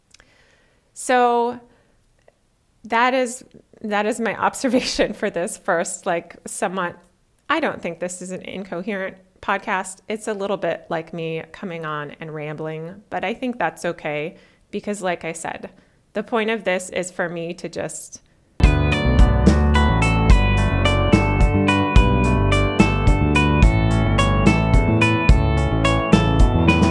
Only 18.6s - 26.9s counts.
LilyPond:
<<
  \new Staff \with { instrumentName = "Clean electric guitar" } { \time 6/8 \key g \lydian \tempo 4. = 72 b'8 d''4 r8 b'8 a'8 | b'4 d''8 a'4 b'8 | b'4 d''8 a'4 b'8 | a'4 cis''8 a'4 b'8 |
a'4 cis''8 a'4 b'8 | }
  \new Staff \with { instrumentName = "Clean electric guitar" } { \clef bass \time 6/8 \key g \lydian << { b8 fis8 b8 fis'8 fis4~ | fis8 a2 fis'8 | r8 a2 fis'8 | r8 cis'2 a'8 |
r8 cis'2~ cis'8 | } \\ { <d, d>4 d4 a,4 | r4 d4 d4 | g,4 d4 d4 | a,4 e4 e,4 |
a,4 e8 cis8 b,8 a,8 | } >> }
  \new Staff \with { instrumentName = "Fingered electric bass" } { \clef bass \time 6/8 \key g \lydian d,8 r16 b,,8. d,8. a,,8. | g,,8. fis,,8. g,,8 r16 g,8 r16 | b,,8. g,,8 r16 g,,8 r16 d,8. | a,,8. g,,8. a,,8 r16 a,8 r16 |
cis,8. a,,8 r16 a,,8 r16 e,8. | }
  \new DrumStaff \with { instrumentName = "Drums" } \drummode { \time 6/8 <hh bd>8 hh8 <hh bd>8 <hh sn>8 hh8 hh8 | <hh bd>8 hh8 hh8 <hh sn>8 <hh bd>8 hh8 | <hh bd>8 hh8 hh8 <hh sn>8 <hh bd>8 hh8 | <hh bd>8 hh8 hh8 <hh sn>8 <hh bd>8 hh8 |
<hh bd>8 hh8 hh8 <hh sn>8 <hh bd>8 sn16 sn16 | }
>>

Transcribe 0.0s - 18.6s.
So that is that is my observation for this first like somewhat I don't think this is an incoherent podcast. It's a little bit like me coming on and rambling, but I think that's okay because like I said, the point of this is for me to just